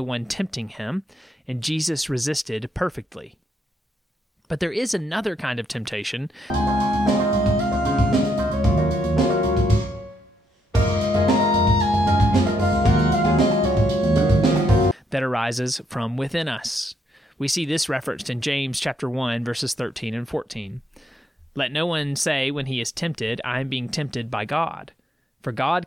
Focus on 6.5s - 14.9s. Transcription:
<<
  \new Staff \with { instrumentName = "Soprano saxophone" } { \time 4/4 \key ees \dorian \tempo 4 = 114 aes''4 ees''4 f''4 ees''8. des''16~ | des''2. r4 | ees''4 bes''4 aes''4 r8 f''8 | ges''8 f''8 ees''8 des''2 r8 | }
  \new Staff \with { instrumentName = "Clean electric guitar" } { \time 4/4 \key ees \dorian r16 <ees' f' c''>16 <ees' f' des''>16 r8 <ees' f' c''>16 <ees' f' c''>16 r8 <ees' f' c''>16 <ees' f' c''>16 r8. <ees' f' c''>16 r16 | r16 <ges' bes' des''>16 <ges' bes' des''>16 r8 <ges' bes' des''>16 <ges' bes' des''>16 r2 r16 | <f' bes' ees''>16 r8 <f' bes' ees''>16 r16 <f' bes' ees''>16 <f' bes' ees''>16 r8. <f' bes' ees''>16 r8 <f' bes' ees''>16 <f' bes' ees''>16 r16 | <aes' des'' ges''>16 r8 <aes' des'' ges''>16 r16 <aes' des'' aes''>16 <aes' des'' ges''>16 r8. <aes' des'' ges''>16 r8 <aes' des'' ges''>16 <ges' c'' ges''>16 r16 | }
  \new Staff \with { instrumentName = "Horn section" } { \time 4/4 \key ees \dorian r1 | r1 | <bes bes'>8 r16 <aes aes'>8. r4. <f f'>8 r8 | <bes bes'>8 r16 <aes aes'>8. r4. <f f'>8 r8 | }
  \new Staff \with { instrumentName = "Tine electric piano" } { \time 4/4 \key ees \dorian <aes c' ees' f'>8. r16 <aes c' ees' f'>4. r4. | <ges bes des' f'>8. r16 <ges bes des' f'>4 r2 | <aes bes ees' f'>8 r16 <aes bes ees' f'>4. r4 r16 <aes bes ees' f'>16 r16 | <ges aes des' f'>8 r16 <ges aes des' f'>4. r4 r16 <ges bes c' f'>8 | }
  \new Staff \with { instrumentName = "Fretless electric bass" } { \clef bass \time 4/4 \key ees \dorian des,8 r16 des,16 r8 c,8 r16 des,16 des8 des16 r16 des,16 des,16 | ees,8 r16 ees,16 r8 des,8 r2 | ges,,8 r16 ges,,16 r8 f,,8 r16 ges,,16 ges,8 ges,16 r16 ges,,16 des,16 | ees,8 r16 ees,16 r8 des,8 r16 ees,16 ees8 ees16 r16 aes,,16 ges,,16 | }
  \new DrumStaff \with { instrumentName = "Drums" } \drummode { \time 4/4 hh16 hh16 hh16 hh16 sn16 hh16 hh16 <hh bd>16 hh16 hh16 hh16 <hh bd>16 sn16 <hh sn>16 hh16 hh16 | <hh bd>16 hh16 hh16 hh16 sn16 hh16 hh16 <hh bd>16 <cymc bd>4 r4 | <cymc bd>16 hh16 hh16 hh16 sn16 hh16 hh16 <hh bd>16 hh16 hh16 hh16 <hh bd>16 sn16 hh16 hho16 <hh sn>16 | <hh bd>16 hh16 hh16 hh16 sn16 hh16 hh16 <hh bd>16 hh16 hh16 hh16 <hh bd>16 sn16 <hh sn>16 <hho bd>16 <hh sn>16 | }
>>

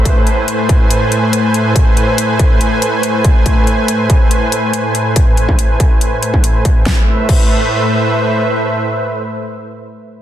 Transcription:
<<
  \new Staff \with { instrumentName = "Supersaw synth" } { \time 4/4 \key a \minor \tempo 4 = 141 <a, a b' c'' gis''>1~ | <a, a b' c'' gis''>1~ | <a, a b' c'' gis''>1~ | <a, a b' c'' gis''>1 |
<a, a b' c'' e''>1~ | <a, a b' c'' e''>1 | }
  \new DrumStaff \with { instrumentName = "Drums" } \drummode { \time 4/4 <hh bd>8 hh8 hh8 <hh bd>8 hh8 hh8 hh8 hh8 | <hh bd>8 hh8 hh8 <hh bd>8 hh8 hh8 hh8 <hh bd>8 | <hh bd>8 hh8 hh8 <hh bd>8 hh8 hh8 hh8 hh8 | <hh bd>8 hh16 bd16 hh8 <hh bd>8 hh8 hh16 bd16 hh8 <hh bd>8 |
<bd sn>4 <cymc bd>4 r4 r4 | r4 r4 r4 r4 | }
>>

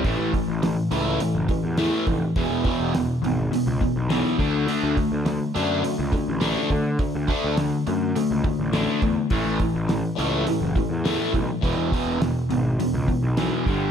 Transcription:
<<
  \new Staff \with { instrumentName = "Overdriven electric guitar" } { \clef bass \time 4/4 \key e \dorian \tempo 4 = 104 <a, e a>8 <a, e>8 <a, e>8 <a, e a>8 <a, e>8 <a, e>8 <a, e a>8 <a, e>8 | <e, b, e>8 <e, b, e>8 <e, b,>8 <e, b,>8 <e, b,>8 <e, b,>8 <e, b, e>8 <d a d'>8 | <d a d'>8 <d a>8 <d a>8 <d a d'>8 <d a>8 <d a>8 <d a d'>8 <d a>8 | <d a>8 <d a d'>8 <d a>8 <d a>8 <d a>8 <d a>8 <d a d'>8 <d a>8 |
<a, e a>8 <a, e>8 <a, e>8 <a, e a>8 <a, e>8 <a, e>8 <a, e a>8 <a, e>8 | <e, b, e>8 <e, b, e>8 <e, b,>8 <e, b,>8 <e, b,>8 <e, b,>8 <e, b, e>8 <g, d g>8 | }
  \new Staff \with { instrumentName = "Overdriven electric guitar" } { \clef bass \time 4/4 \key e \dorian <a, e a>8 <a, e>8 <a, e>8 <a, e a>8 <a, e>8 <a, e>8 <a, e a>8 <a, e>8 | <e, b, e>8 <e, b, e>8 <e, b,>8 <e, b,>8 <e, b,>8 <e, b,>8 <e, b, e>8 <d a d'>8 | <d a d'>8 <d a>8 <d a>8 <d a d'>8 <d a>8 <d a>8 <d a d'>8 <d a>8 | <d a>8 <d a d'>8 <d a>8 <d a>8 <d a>8 <d a>8 <d a d'>8 <d a>8 |
<a, e a>8 <a, e>8 <a, e>8 <a, e a>8 <a, e>8 <a, e>8 <a, e a>8 <a, e>8 | <e, b, e>8 <e, b, e>8 <e, b,>8 <e, b,>8 <e, b,>8 <e, b,>8 <e, b, e>8 <g, d g>8 | }
  \new Staff \with { instrumentName = "Picked electric bass" } { \clef bass \time 4/4 \key e \dorian a,,16 a,,16 r16 a,,8 r16 cis,8 r16 fis,,16 r16 e,8 r16 f,,16 r16 | e,,16 e,,16 r16 e,,8 r16 gis,,8 r16 cis,16 r16 b,,8 r16 d,8 | r16 d,16 r16 d,8 r16 fis,8 r16 cis,16 r16 a,,8 r16 d8 | r16 d,16 r16 d,8 r16 fis,8 r16 cis,16 r16 a,,8 r16 e,16 r16 |
a,,16 a,,16 r16 a,,8 r16 cis,8 r16 fis,,16 r16 e,8 r16 b,,16 r16 | e,,16 e,,16 r16 e,,8 r16 gis,,8 r16 cis,16 r16 b,,8 r16 g,,8 | }
  \new DrumStaff \with { instrumentName = "Drums" } \drummode { \time 4/4 <hho bd>8 <hho bd>8 <hho sn>8 hho8 hho8 <hho bd>8 <hho sn>8 <hho bd>8 | <hho bd>8 <hho bd>8 <hho sn>8 hho8 hho8 <hho bd>8 <hho sn>8 <hho bd>8 | hho8 <hho bd>8 <hho sn>8 hho8 hho8 <hho bd>8 <hho sn>8 <hho bd>8 | <hho bd>8 <hho bd>8 <hho sn>8 hho8 hho8 <hho bd>8 <hho sn>8 <hho bd>8 |
<hho bd>8 <hho bd>8 <hho sn>8 hho8 hho8 <hho bd>8 <hho sn>8 <hho bd>8 | <hho bd>8 <hho bd>8 <hho sn>8 hho8 hho8 <hho bd>8 <hho sn>8 <hho bd>8 | }
>>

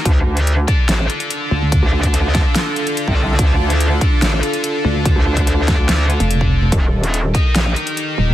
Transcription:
<<
  \new Staff \with { instrumentName = "Distorted electric guitar" } { \time 4/4 \key d \phrygian \tempo 4 = 144 r4. <d' a' d''>2~ <d' a' d''>8~ | <d' a' d''>4. <d' a' d''>2~ <d' a' d''>8~ | <d' a' d''>4. <d' a' d''>2~ <d' a' d''>8~ | <d' a' d''>4. <d' a' d''>2~ <d' a' d''>8 |
r4. <ees' bes' ees''>2~ <ees' bes' ees''>8 | }
  \new Staff \with { instrumentName = "Ambient pad" } { \time 4/4 \key d \phrygian <d d' f' a'>1~ | <d d' f' a'>1~ | <d d' f' a'>1~ | <d d' f' a'>1 |
<ees ees' g' bes'>1 | }
  \new Staff \with { instrumentName = "Wobble bass" } { \clef bass \time 4/4 \key d \phrygian d,8 d,4 r8 a,,8 r4. | r16 d,4. r4. c,8. | d,8 d,4 r8 a,,8 r4. | r16 d,4. d,4 r4 r16 |
ees,,8 ees,,4 r8 bes,,8 r4. | }
  \new Staff \with { instrumentName = "Wobble bass" } { \clef bass \time 4/4 \key d \phrygian r2. r8 d,8~ | d,16 r2. r8. | r2. r8 d,8~ | d,16 r2 r8 f,,4~ f,,16 |
r2. r8 ees,,8 | }
  \new DrumStaff \with { instrumentName = "Drums" } \drummode { \time 4/4 <hh bd>8. hh16 hh8 <hh bd>8 <hh sn>8 hh16 hh16 hh4 | <hh bd>8. <hh bd>16 hh8 <hh bd sn>8 <hh sn>8 hh16 hh16 hh16 bd8. | <hh bd>8. hh16 hh8 <hh bd>8 <hh sn>8 hh16 hh16 hh4 | <hh bd>8. <hh bd>16 hh8 <hh bd sn>8 <hh sn>8 hh16 hh16 hh16 bd8. |
<hh bd>8. hh16 hh8 <hh bd>8 <hh sn>8 hh16 hh16 hh4 | }
>>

